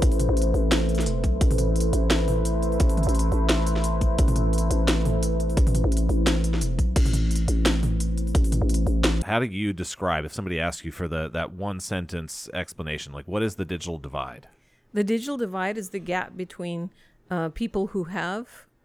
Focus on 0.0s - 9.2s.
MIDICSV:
0, 0, Header, 1, 4, 480
1, 0, Start_track
1, 0, Key_signature, 0, "minor"
1, 0, Tempo, 346821
1, 32, Time_signature, 4, 2, 24, 8
1, 12763, End_track
2, 0, Start_track
2, 0, Title_t, "Ambient pad"
2, 0, Program_c, 0, 92
2, 0, Note_on_c, 0, 57, 90
2, 0, Note_on_c, 0, 64, 74
2, 0, Note_on_c, 0, 71, 87
2, 0, Note_on_c, 0, 72, 75
2, 12763, Note_off_c, 0, 57, 0
2, 12763, Note_off_c, 0, 64, 0
2, 12763, Note_off_c, 0, 71, 0
2, 12763, Note_off_c, 0, 72, 0
2, 12763, End_track
3, 0, Start_track
3, 0, Title_t, "808-style bass"
3, 0, Program_c, 1, 38
3, 31, Note_on_c, 1, 33, 103
3, 387, Note_off_c, 1, 33, 0
3, 401, Note_on_c, 1, 33, 100
3, 736, Note_off_c, 1, 33, 0
3, 750, Note_on_c, 1, 33, 86
3, 1471, Note_on_c, 1, 28, 86
3, 1491, Note_off_c, 1, 33, 0
3, 1713, Note_on_c, 1, 35, 86
3, 1733, Note_off_c, 1, 28, 0
3, 1935, Note_off_c, 1, 35, 0
3, 1953, Note_on_c, 1, 33, 101
3, 2659, Note_off_c, 1, 33, 0
3, 2672, Note_on_c, 1, 33, 82
3, 3858, Note_off_c, 1, 33, 0
3, 3877, Note_on_c, 1, 33, 99
3, 4230, Note_off_c, 1, 33, 0
3, 4247, Note_on_c, 1, 33, 96
3, 4579, Note_off_c, 1, 33, 0
3, 4593, Note_on_c, 1, 33, 83
3, 5778, Note_off_c, 1, 33, 0
3, 5794, Note_on_c, 1, 33, 102
3, 6499, Note_off_c, 1, 33, 0
3, 6512, Note_on_c, 1, 33, 79
3, 7698, Note_off_c, 1, 33, 0
3, 7711, Note_on_c, 1, 33, 98
3, 8067, Note_off_c, 1, 33, 0
3, 8084, Note_on_c, 1, 33, 94
3, 8418, Note_off_c, 1, 33, 0
3, 8432, Note_on_c, 1, 33, 80
3, 9153, Note_on_c, 1, 28, 88
3, 9174, Note_off_c, 1, 33, 0
3, 9393, Note_on_c, 1, 35, 86
3, 9414, Note_off_c, 1, 28, 0
3, 9615, Note_off_c, 1, 35, 0
3, 9634, Note_on_c, 1, 33, 99
3, 10339, Note_off_c, 1, 33, 0
3, 10353, Note_on_c, 1, 33, 81
3, 11538, Note_off_c, 1, 33, 0
3, 11554, Note_on_c, 1, 33, 103
3, 11908, Note_off_c, 1, 33, 0
3, 11925, Note_on_c, 1, 33, 94
3, 12258, Note_off_c, 1, 33, 0
3, 12270, Note_on_c, 1, 33, 83
3, 12763, Note_off_c, 1, 33, 0
3, 12763, End_track
4, 0, Start_track
4, 0, Title_t, "Drums"
4, 29, Note_on_c, 9, 42, 81
4, 30, Note_on_c, 9, 36, 121
4, 161, Note_on_c, 9, 46, 60
4, 168, Note_off_c, 9, 42, 0
4, 169, Note_off_c, 9, 36, 0
4, 270, Note_on_c, 9, 42, 68
4, 270, Note_on_c, 9, 45, 49
4, 299, Note_off_c, 9, 46, 0
4, 409, Note_off_c, 9, 42, 0
4, 409, Note_off_c, 9, 45, 0
4, 510, Note_on_c, 9, 42, 48
4, 577, Note_off_c, 9, 42, 0
4, 577, Note_on_c, 9, 42, 62
4, 715, Note_off_c, 9, 42, 0
4, 751, Note_on_c, 9, 46, 36
4, 889, Note_off_c, 9, 46, 0
4, 991, Note_on_c, 9, 38, 127
4, 991, Note_on_c, 9, 42, 79
4, 1129, Note_off_c, 9, 38, 0
4, 1129, Note_off_c, 9, 42, 0
4, 1229, Note_on_c, 9, 42, 28
4, 1310, Note_off_c, 9, 42, 0
4, 1310, Note_on_c, 9, 42, 38
4, 1363, Note_on_c, 9, 38, 39
4, 1391, Note_off_c, 9, 42, 0
4, 1391, Note_on_c, 9, 42, 50
4, 1471, Note_off_c, 9, 42, 0
4, 1471, Note_on_c, 9, 42, 78
4, 1501, Note_off_c, 9, 38, 0
4, 1609, Note_off_c, 9, 42, 0
4, 1712, Note_on_c, 9, 36, 64
4, 1712, Note_on_c, 9, 42, 36
4, 1850, Note_off_c, 9, 36, 0
4, 1850, Note_off_c, 9, 42, 0
4, 1952, Note_on_c, 9, 36, 120
4, 1952, Note_on_c, 9, 42, 78
4, 2085, Note_on_c, 9, 45, 58
4, 2085, Note_on_c, 9, 46, 67
4, 2090, Note_off_c, 9, 36, 0
4, 2090, Note_off_c, 9, 42, 0
4, 2191, Note_off_c, 9, 45, 0
4, 2191, Note_on_c, 9, 42, 63
4, 2191, Note_on_c, 9, 45, 51
4, 2224, Note_off_c, 9, 46, 0
4, 2330, Note_off_c, 9, 42, 0
4, 2330, Note_off_c, 9, 45, 0
4, 2431, Note_on_c, 9, 42, 48
4, 2497, Note_off_c, 9, 42, 0
4, 2497, Note_on_c, 9, 42, 64
4, 2636, Note_off_c, 9, 42, 0
4, 2672, Note_on_c, 9, 42, 75
4, 2811, Note_off_c, 9, 42, 0
4, 2912, Note_on_c, 9, 38, 120
4, 2912, Note_on_c, 9, 42, 75
4, 3051, Note_off_c, 9, 38, 0
4, 3051, Note_off_c, 9, 42, 0
4, 3153, Note_on_c, 9, 45, 56
4, 3153, Note_on_c, 9, 46, 64
4, 3291, Note_off_c, 9, 45, 0
4, 3291, Note_off_c, 9, 46, 0
4, 3393, Note_on_c, 9, 42, 79
4, 3532, Note_off_c, 9, 42, 0
4, 3633, Note_on_c, 9, 42, 34
4, 3766, Note_on_c, 9, 46, 38
4, 3772, Note_off_c, 9, 42, 0
4, 3873, Note_on_c, 9, 42, 80
4, 3876, Note_on_c, 9, 36, 115
4, 3905, Note_off_c, 9, 46, 0
4, 4007, Note_on_c, 9, 46, 70
4, 4011, Note_off_c, 9, 42, 0
4, 4015, Note_off_c, 9, 36, 0
4, 4115, Note_on_c, 9, 42, 28
4, 4115, Note_on_c, 9, 45, 51
4, 4145, Note_off_c, 9, 46, 0
4, 4195, Note_off_c, 9, 42, 0
4, 4195, Note_on_c, 9, 42, 37
4, 4253, Note_off_c, 9, 45, 0
4, 4273, Note_off_c, 9, 42, 0
4, 4273, Note_on_c, 9, 42, 51
4, 4354, Note_off_c, 9, 42, 0
4, 4354, Note_on_c, 9, 42, 48
4, 4419, Note_off_c, 9, 42, 0
4, 4419, Note_on_c, 9, 42, 65
4, 4557, Note_off_c, 9, 42, 0
4, 4593, Note_on_c, 9, 46, 39
4, 4732, Note_off_c, 9, 46, 0
4, 4834, Note_on_c, 9, 38, 121
4, 4834, Note_on_c, 9, 42, 75
4, 4972, Note_off_c, 9, 38, 0
4, 4972, Note_off_c, 9, 42, 0
4, 5073, Note_on_c, 9, 42, 62
4, 5205, Note_on_c, 9, 38, 33
4, 5211, Note_off_c, 9, 42, 0
4, 5312, Note_on_c, 9, 42, 75
4, 5344, Note_off_c, 9, 38, 0
4, 5451, Note_off_c, 9, 42, 0
4, 5553, Note_on_c, 9, 42, 36
4, 5554, Note_on_c, 9, 36, 59
4, 5692, Note_off_c, 9, 42, 0
4, 5693, Note_off_c, 9, 36, 0
4, 5792, Note_on_c, 9, 42, 79
4, 5794, Note_on_c, 9, 36, 110
4, 5924, Note_on_c, 9, 45, 64
4, 5924, Note_on_c, 9, 46, 65
4, 5930, Note_off_c, 9, 42, 0
4, 5932, Note_off_c, 9, 36, 0
4, 6031, Note_off_c, 9, 45, 0
4, 6031, Note_on_c, 9, 42, 63
4, 6031, Note_on_c, 9, 45, 55
4, 6062, Note_off_c, 9, 46, 0
4, 6169, Note_off_c, 9, 42, 0
4, 6169, Note_off_c, 9, 45, 0
4, 6271, Note_on_c, 9, 42, 49
4, 6338, Note_off_c, 9, 42, 0
4, 6338, Note_on_c, 9, 42, 62
4, 6477, Note_off_c, 9, 42, 0
4, 6514, Note_on_c, 9, 42, 75
4, 6652, Note_off_c, 9, 42, 0
4, 6754, Note_on_c, 9, 38, 119
4, 6754, Note_on_c, 9, 42, 81
4, 6892, Note_off_c, 9, 38, 0
4, 6892, Note_off_c, 9, 42, 0
4, 6995, Note_on_c, 9, 45, 62
4, 6995, Note_on_c, 9, 46, 71
4, 7134, Note_off_c, 9, 45, 0
4, 7134, Note_off_c, 9, 46, 0
4, 7233, Note_on_c, 9, 42, 83
4, 7372, Note_off_c, 9, 42, 0
4, 7473, Note_on_c, 9, 42, 37
4, 7606, Note_on_c, 9, 46, 40
4, 7612, Note_off_c, 9, 42, 0
4, 7711, Note_on_c, 9, 36, 113
4, 7712, Note_on_c, 9, 42, 86
4, 7744, Note_off_c, 9, 46, 0
4, 7845, Note_on_c, 9, 45, 64
4, 7845, Note_on_c, 9, 46, 66
4, 7849, Note_off_c, 9, 36, 0
4, 7850, Note_off_c, 9, 42, 0
4, 7953, Note_off_c, 9, 45, 0
4, 7953, Note_on_c, 9, 42, 63
4, 7953, Note_on_c, 9, 45, 53
4, 7983, Note_off_c, 9, 46, 0
4, 8092, Note_off_c, 9, 42, 0
4, 8092, Note_off_c, 9, 45, 0
4, 8192, Note_on_c, 9, 42, 51
4, 8259, Note_off_c, 9, 42, 0
4, 8259, Note_on_c, 9, 42, 66
4, 8398, Note_off_c, 9, 42, 0
4, 8434, Note_on_c, 9, 46, 39
4, 8572, Note_off_c, 9, 46, 0
4, 8673, Note_on_c, 9, 38, 114
4, 8673, Note_on_c, 9, 42, 82
4, 8812, Note_off_c, 9, 38, 0
4, 8812, Note_off_c, 9, 42, 0
4, 8914, Note_on_c, 9, 42, 65
4, 9047, Note_on_c, 9, 38, 34
4, 9053, Note_off_c, 9, 42, 0
4, 9153, Note_on_c, 9, 42, 83
4, 9186, Note_off_c, 9, 38, 0
4, 9291, Note_off_c, 9, 42, 0
4, 9392, Note_on_c, 9, 36, 61
4, 9393, Note_on_c, 9, 42, 39
4, 9531, Note_off_c, 9, 36, 0
4, 9532, Note_off_c, 9, 42, 0
4, 9633, Note_on_c, 9, 36, 116
4, 9633, Note_on_c, 9, 42, 83
4, 9633, Note_on_c, 9, 49, 80
4, 9764, Note_on_c, 9, 45, 61
4, 9764, Note_on_c, 9, 46, 65
4, 9771, Note_off_c, 9, 42, 0
4, 9771, Note_off_c, 9, 49, 0
4, 9772, Note_off_c, 9, 36, 0
4, 9875, Note_off_c, 9, 45, 0
4, 9875, Note_on_c, 9, 42, 67
4, 9875, Note_on_c, 9, 45, 55
4, 9903, Note_off_c, 9, 46, 0
4, 10013, Note_off_c, 9, 42, 0
4, 10013, Note_off_c, 9, 45, 0
4, 10114, Note_on_c, 9, 42, 52
4, 10180, Note_off_c, 9, 42, 0
4, 10180, Note_on_c, 9, 42, 69
4, 10318, Note_off_c, 9, 42, 0
4, 10354, Note_on_c, 9, 42, 78
4, 10493, Note_off_c, 9, 42, 0
4, 10596, Note_on_c, 9, 38, 124
4, 10596, Note_on_c, 9, 42, 82
4, 10734, Note_off_c, 9, 38, 0
4, 10734, Note_off_c, 9, 42, 0
4, 10836, Note_on_c, 9, 45, 61
4, 10836, Note_on_c, 9, 46, 66
4, 10975, Note_off_c, 9, 45, 0
4, 10975, Note_off_c, 9, 46, 0
4, 11076, Note_on_c, 9, 42, 86
4, 11215, Note_off_c, 9, 42, 0
4, 11315, Note_on_c, 9, 42, 39
4, 11449, Note_on_c, 9, 46, 38
4, 11453, Note_off_c, 9, 42, 0
4, 11553, Note_on_c, 9, 36, 117
4, 11555, Note_on_c, 9, 42, 86
4, 11587, Note_off_c, 9, 46, 0
4, 11686, Note_on_c, 9, 46, 61
4, 11692, Note_off_c, 9, 36, 0
4, 11693, Note_off_c, 9, 42, 0
4, 11794, Note_on_c, 9, 42, 69
4, 11794, Note_on_c, 9, 45, 54
4, 11825, Note_off_c, 9, 46, 0
4, 11933, Note_off_c, 9, 42, 0
4, 11933, Note_off_c, 9, 45, 0
4, 12033, Note_on_c, 9, 42, 54
4, 12099, Note_off_c, 9, 42, 0
4, 12099, Note_on_c, 9, 42, 69
4, 12238, Note_off_c, 9, 42, 0
4, 12271, Note_on_c, 9, 46, 36
4, 12409, Note_off_c, 9, 46, 0
4, 12512, Note_on_c, 9, 38, 125
4, 12512, Note_on_c, 9, 42, 86
4, 12650, Note_off_c, 9, 38, 0
4, 12650, Note_off_c, 9, 42, 0
4, 12763, End_track
0, 0, End_of_file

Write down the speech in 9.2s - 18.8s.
How do you describe if somebody asks you for the that one sentence explanation? Like, what is the digital divide? The digital divide is the gap between uh, people who have